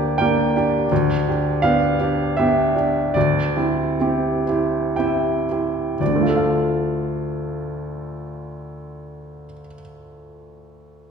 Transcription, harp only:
Already playing: D3 D4 A#4 D5
0.19 G5
0.55 D5
0.91 D3
1.28 D4
1.63 B4
1.99 D5
2.37 G5
2.75 D5
3.15 D3
3.57 C4
4.00 G4
4.47 C5
4.98 E5
5.49 C5
5.99 D3
6.06 A3
6.12 D4
6.20 F4
6.27 A4
6.34 F5

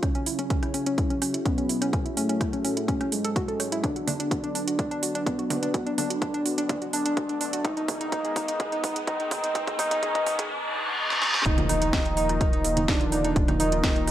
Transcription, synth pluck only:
0.03 C#4
0.15 C#4
0.27 E4
0.39 C#4
0.50 C#4
0.63 E4
0.74 C#4
0.87 C#4
0.98 E4
1.10 C#4
1.22 C#4
1.34 E4
1.46 C#4
1.58 C#4
1.69 E4
1.82 C#4
1.93 C#4
2.06 E4
2.17 C#4
2.29 C#4
2.41 E4
2.53 C#4
2.65 C#4
2.77 E4
2.88 C#4
3.01 C#4
3.12 A4
3.25 A4
3.36 F#4
3.48 A4
3.60 C#5
3.72 E4
3.84 D4
3.96 F#4
4.07 D4
4.20 D4
4.31 F#4
4.44 D4
4.55 D4
4.67 F#4
4.79 D4
4.91 D4
5.03 F#4
5.15 D4
5.26 D4
5.39 F#4
5.50 D4
5.63 D4
5.74 F#4
5.86 D4
5.98 D4
6.10 F#4
6.22 D4
6.34 D4
6.46 F#4
6.58 D4
6.69 D4
6.82 F#4
6.93 D4
7.06 D4
7.17 F#4
7.29 D4
7.41 D4
7.53 F#4
7.65 D#4
7.77 D#4
7.89 G#4
8.01 D#4
8.12 D#4
8.25 G#4
8.36 D#4
8.49 D#4
8.60 G#4
8.72 D#4
8.84 D#4
8.96 G#4
9.07 D#4
9.20 D#4
9.31 G#4
9.44 D#4
9.55 D#4
9.68 G#4
9.79 D#4
9.91 D#4
10.03 G#4
10.15 D#4
10.27 D#4
10.39 G#4
11.46 D#4
11.58 F4
11.69 D#4
11.82 D#4
12.06 D#4
12.17 D#4
12.29 F4
12.41 D#4
12.53 D#4
12.65 F4
12.77 D#4
12.88 D#4
13.01 F4
13.12 D#4
13.25 D#4
13.36 F4
13.48 D#4
13.60 D#4
13.72 F4
13.84 D#4
13.96 D#4
14.07 F4

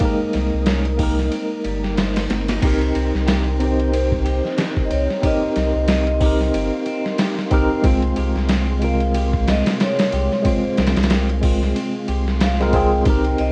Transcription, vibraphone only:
3.29 A#4
3.94 C5
4.85 D#5
4.91 C#5
5.24 D#5
5.89 D#5
8.83 F5
9.49 D#5
9.82 C#5
10.47 C5
10.81 A#4
12.43 F5
12.75 G5
13.40 D#5

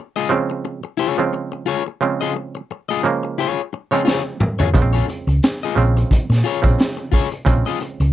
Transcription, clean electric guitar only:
0.16 F4 G#4 D#5
0.31 muted clean electric guitar stroke
0.50 muted clean electric guitar stroke
0.65 muted clean electric guitar stroke
0.83 muted clean electric guitar stroke
0.97 F4 G#4 C#5
1.18 muted clean electric guitar stroke
1.33 muted clean electric guitar stroke
1.52 muted clean electric guitar stroke
1.66 F4 G#4 C#5
1.86 muted clean electric guitar stroke
2.02 muted clean electric guitar stroke
2.21 F4 G#4 D#5
2.36 muted clean electric guitar stroke
2.55 muted clean electric guitar stroke
2.71 muted clean electric guitar stroke
2.89 F4 G#4 D#5
3.04 muted clean electric guitar stroke
3.23 muted clean electric guitar stroke
3.38 F4 G#4 C#5
3.73 muted clean electric guitar stroke
3.92 F4 G#4 C#5
4.05 F4 G#4 C#5
4.40 muted clean electric guitar stroke
4.59 F4 G#4 C#5
4.74 muted clean electric guitar stroke
4.93 F4 G#4 C#5
5.08 muted clean electric guitar stroke
5.28 muted clean electric guitar stroke
5.44 muted clean electric guitar stroke
5.63 F4 G#4 D#5
5.78 muted clean electric guitar stroke
5.97 muted clean electric guitar stroke
6.12 muted clean electric guitar stroke
6.30 muted clean electric guitar stroke
6.44 F4 G#4 C#5
6.63 muted clean electric guitar stroke
6.79 muted clean electric guitar stroke
6.97 muted clean electric guitar stroke
7.12 F4 G#4 C#5
7.32 muted clean electric guitar stroke
7.48 muted clean electric guitar stroke
7.66 F4 G#4 D#5
7.81 muted clean electric guitar stroke
8.01 muted clean electric guitar stroke

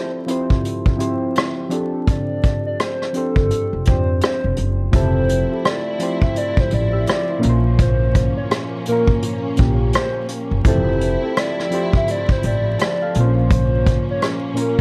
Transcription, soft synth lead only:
Already playing: C5
2.10 D5
2.66 D5
2.81 C5
3.17 A4
3.88 C5
4.24 C5
4.95 C5
5.67 D5
6.23 E5
6.37 D5
6.60 C5
6.74 D5
7.10 D5
7.81 C5
8.37 C#5
8.88 A#4
9.95 C5
10.67 C5
11.39 D5
11.97 E5
12.11 D5
12.32 C5
12.47 D5
12.83 D5
13.53 C5
14.11 C#5
14.61 A#4

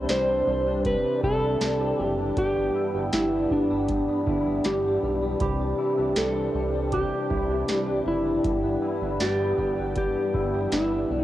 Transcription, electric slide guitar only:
0.10 C5
0.86 B4
1.24 A4
2.05 G4
2.38 G4
3.14 E4
3.52 D4
4.66 G4
5.42 G4
6.17 A4
6.94 G4
8.08 E4
9.22 G4
9.98 G4
10.73 E4

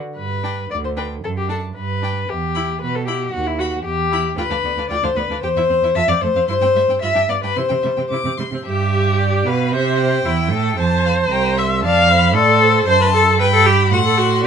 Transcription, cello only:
0.17 G2
0.71 D2
1.24 F#2
1.76 G2
2.29 E2
2.81 B2
3.33 D#2
3.85 E2
4.37 D2
4.51 D2
4.64 D2
4.77 D2
4.90 D2
5.04 D2
5.16 D2
5.30 D2
5.43 E2
5.56 E2
5.69 E2
5.82 E2
5.95 F2
6.08 F2
6.21 F2
6.34 F2
6.48 G2
6.61 G2
6.74 G2
6.88 G2
7.02 G2
7.15 G2
7.29 G2
7.43 G2
7.57 C3
7.70 C3
7.84 C3
7.98 C3
8.11 C3
8.24 C3
8.38 C3
8.51 C3
8.65 G2
9.46 B2
9.72 C3
10.25 E2
10.51 A2
10.78 F2
11.30 C2
11.82 F2
12.34 A2
12.87 F#2
13.39 G2
13.91 A2

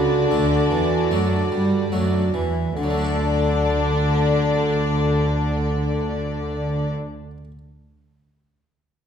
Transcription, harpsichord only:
Already playing: C#3
0.31 D3 A3 D4
0.71 E3
1.11 F#3 A3 D4
1.52 G3
1.92 F#3 A3 D4
2.34 E3
2.77 D3
2.83 F#3
2.90 A3
2.97 D4
3.04 A4

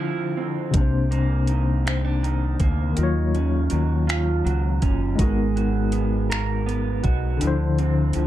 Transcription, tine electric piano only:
Already playing: D3 F3 D4 E4 C5
0.71 C3 A#3
0.76 C4 D4
0.81 C5
2.92 D#3 A#3
2.98 F#3 F4
3.03 C#5
5.15 G#3 D#4
5.21 F#4 A#4
5.26 B3
7.37 D3 D4
7.42 F3 E4
7.47 C5

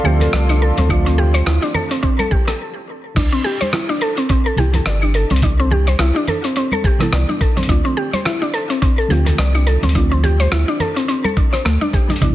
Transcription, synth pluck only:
0.05 G4
0.21 A4
0.33 D5
0.50 D4
0.62 A4
0.78 C4
0.90 D4
1.06 C4
1.18 G4
1.34 C5
1.46 E4
1.62 D4
1.74 A4
1.91 C4
2.03 C4
2.19 A4
2.31 G4
2.47 A4
3.16 D4
3.32 C4
3.44 G4
3.61 C5
3.73 E4
3.89 D4
4.02 A4
4.18 C4
4.30 C4
4.46 A4
4.58 G4
4.75 A4
4.87 D5
5.03 D4
5.15 A4
5.31 C4
5.43 D4
5.60 C4
5.71 G4
5.88 C5
6.00 E4
6.16 D4
6.28 A4
6.44 C4
6.57 C4
6.73 A4
6.85 G4
7.01 A4
7.13 D5
7.29 D4
7.41 A4
7.57 C4
7.69 D4
7.85 C4
7.97 G4
8.13 C5
8.25 E4
8.42 D4
8.54 A4
8.70 C4
8.82 C4
8.98 A4
9.10 G4
9.26 A4
9.38 D5
9.55 D4
9.67 A4
9.83 C4
9.95 D4
10.12 C4
10.24 G4
10.40 C5
10.52 E4
10.68 D4
10.80 A4
10.96 C4
11.08 C4
11.24 A4
11.37 D4
11.53 C5
11.65 A3
11.81 D4
11.94 G4
12.10 D4
12.22 D4

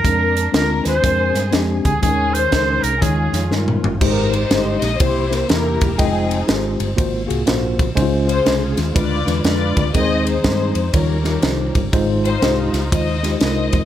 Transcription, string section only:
Already playing: D4 A#4
0.54 A#4
0.86 G#4 C5
1.84 G#4
2.02 C#4 G#4
2.32 G#4 C5
2.83 A#4
3.01 C#4 F4 G#4
4.02 D#4 G4 A#4
4.33 D#4 G4 C5
4.82 D#5
4.99 E4 G4 C5
5.50 E4 G4 A#4
5.98 C4 D#4 G#4
8.27 F4 G#4 C5
8.95 F4 B4 D5
9.45 F4 B4 D5
9.95 G#4 C5 D#5
10.25 D#4 G#4 C5
10.93 C#4 G4 A#4
12.24 D#4 F4 C5
12.92 C5 D#5
13.41 C5 D#5

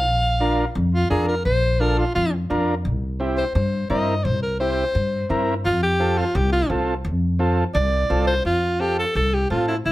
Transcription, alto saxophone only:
Already playing: F5
0.93 F4
1.10 G#4
1.28 A#4
1.45 C5
1.80 A#4
1.98 F4
2.15 F4
3.37 C5
3.55 C5
3.90 D#5
4.24 C5
4.43 A#4
4.60 C5
5.65 F4
5.83 G4
6.18 F4
6.35 G4
6.52 F4
7.74 D5
8.27 C5
8.46 F4
8.80 G4
8.99 A4
9.16 A4
9.34 G4
9.51 F4
9.68 E4
9.86 E4

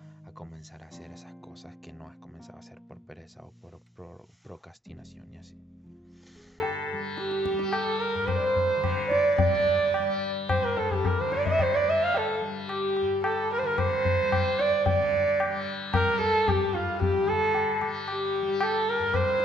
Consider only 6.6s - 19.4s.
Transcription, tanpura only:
Already playing: G2 D3 G3
6.93 G3
7.53 G3
8.15 G2
8.76 D3
9.37 G3
9.99 G3
10.59 G2
11.20 D3
11.80 G3
12.42 G3
13.01 G2
13.62 D3
14.22 G3
14.88 D3
15.47 G3
16.06 G3
16.64 G2
17.23 D3
17.82 G3
18.42 G3
18.99 G2

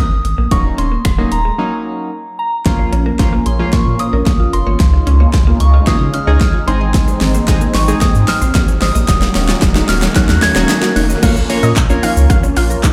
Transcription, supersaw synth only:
2.66 A#3 C#4 F4
4.80 C#3 G#3 D#4
6.68 C4
9.09 D#3 A#3 C#4 F#4
11.23 A#3 C#4 F4

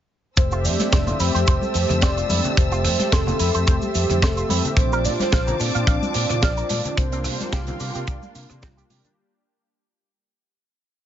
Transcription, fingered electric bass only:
0.37 F1
0.65 F2
0.80 muted fingered electric bass stroke
0.93 F1
1.20 F2
1.35 F2
1.48 F1
1.75 F2
1.90 F2
2.02 F1
2.30 F2
2.57 F1
2.85 F2
3.00 muted fingered electric bass stroke
3.12 F1
3.40 F2
3.55 F2
3.68 F1
3.95 F2
4.10 F2
4.22 F1
4.50 F2
4.77 A#1
5.05 A#2
5.20 muted fingered electric bass stroke
5.33 A#1
5.60 A#2
5.75 A#2
5.87 A#1
6.15 A#2
6.30 A#2
6.43 A#1
6.70 A#2
6.98 C2
7.25 C3
7.40 muted fingered electric bass stroke
7.53 C2
7.80 C3
7.95 C3
8.08 C2
8.35 C3
8.50 C3
8.63 C2
8.91 C3

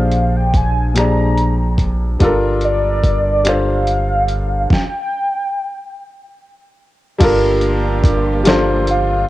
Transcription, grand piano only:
Already playing: A#2 F3 D4 G4 G#4 C5
0.94 A#2 F3 D4 G4 G#4
0.99 D5
2.19 G3 D4 F4 A4
2.24 A#4
3.44 G3 D4 F4 A4
3.49 C5
7.18 G3 D4 F4 A4
7.24 A#4
8.44 G3 D4 F4 A4
8.48 C5

